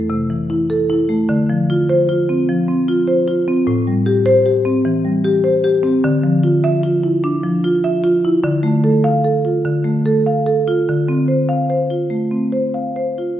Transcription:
marimba
Already playing: A3
0.10 C3
0.30 E3
0.50 E4
0.70 A4
0.90 E4
1.09 A3
1.29 D3
1.50 F3
1.70 F4
1.89 C5
2.09 F4
2.29 C4
2.49 F3
2.68 C4
2.88 F4
3.08 C5
3.28 F4
3.48 C4
3.67 A2
3.87 G3
4.06 G4
4.26 C5
4.46 G4
4.65 C4
4.85 E3
5.05 G3
5.24 G4
5.44 C5
5.64 G4
5.83 C4
6.04 D3
6.24 F3
6.43 F4
6.64 E5
6.83 F4
7.04 E4
7.24 D4
7.44 F3
7.64 F4
7.84 E5
8.04 F4
8.25 E4
8.44 D3
8.63 A3
8.84 A4
9.04 F5
9.24 A4
9.45 F4
9.65 D3
9.84 A3
10.06 A4
10.26 F5
10.46 A4
10.68 F4
10.89 D3
11.09 C4
11.28 C5
11.49 F5
11.70 C5
11.90 F4
12.10 A3
12.31 C4
12.52 C5
12.74 F5
12.96 C5
13.18 F4

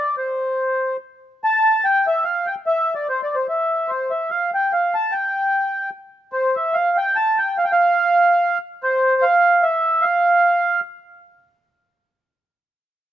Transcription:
accordion
Already playing: D5
0.17 C5
1.44 A5
1.84 G5
2.07 E5
2.24 F5
2.47 G5
2.67 E5
2.95 D5
3.09 C5
3.23 D5
3.35 C5
3.49 E5
3.88 C5
4.10 E5
4.30 F5
4.54 G5
4.73 F5
4.94 A5
5.12 G5
6.33 C5
6.56 E5
6.74 F5
6.97 G5
7.16 A5
7.38 G5
7.58 F5
7.64 G5
7.72 F5
8.83 C5
9.22 F5
9.63 E5
10.02 F5

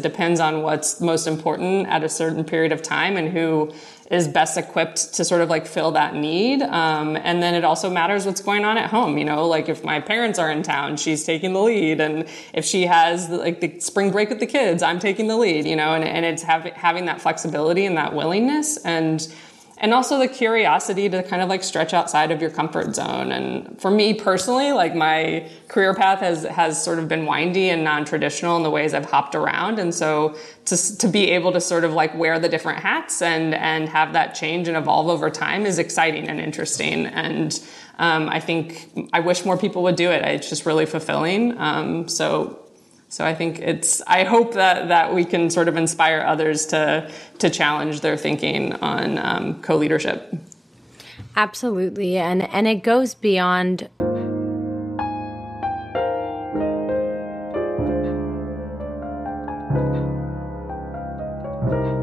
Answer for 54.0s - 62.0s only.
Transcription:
grand piano
Already playing: G#2 D#3 A#3 F4 C5 D#5
54.99 G#5
55.63 G5
55.95 A#4 C5 F5
56.52 D#3 G#3 D#4 A#4
56.60 D#5
56.89 C5
57.54 F4 G#4 D5
57.78 D2 D3
57.84 G#3 F4
57.89 C5
58.80 D5
59.02 F5
59.26 G5
59.48 G#5
59.70 C#2 C#3 F3
59.74 D#4 B4
60.69 G5
60.94 F5
61.19 D#5
61.44 C#5
61.61 C2 C3
61.67 G3 D#4
61.72 A#4

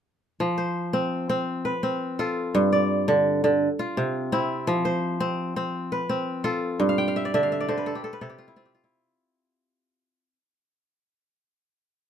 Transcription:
kora
0.40 F3
0.58 C5
0.93 C4
1.29 C4
1.65 B4
1.83 C4
2.19 F4 A4
2.55 G2
2.73 D5
3.08 D3
3.44 D3
3.79 F4
3.97 C3
4.32 C4 E4
4.67 F3
4.85 C5
5.20 C4
5.56 C4
5.92 B4
6.09 C4
6.44 F4 A4
6.80 G2
6.89 F5
6.98 G5
7.08 F5
7.16 E5
7.25 D5
7.34 D3 E5
7.43 F5
7.52 E5
7.60 D5
7.69 D3 C5
7.78 B4
7.86 A4
7.95 G4
8.04 A4
8.13 B4
8.21 C3 A4
8.30 G4
8.38 F4
8.48 E4
8.56 C4 F4
8.65 G4
8.75 F4
8.84 E4

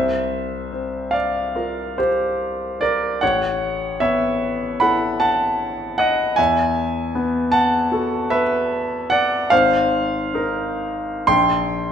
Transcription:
grand piano
Already playing: C2 C5 E5
0.72 C4
1.11 D5 F5
1.56 F4 A#4
1.98 G4 C5
2.81 A#4 D5
3.21 A1 C#5 F#5
4.00 B3 C#5 E5
4.80 E4 A4 F#5 B5
5.20 F#5 A5
5.98 D#5 F#5
6.36 E2 E5 G#5
7.15 B3
7.52 F#5 A5
7.92 F#4 A4
8.30 B4 E5
9.10 D5 F#5
9.50 G#1 C5 F5
10.34 D#4 A#4
11.27 A#1 G5 C6

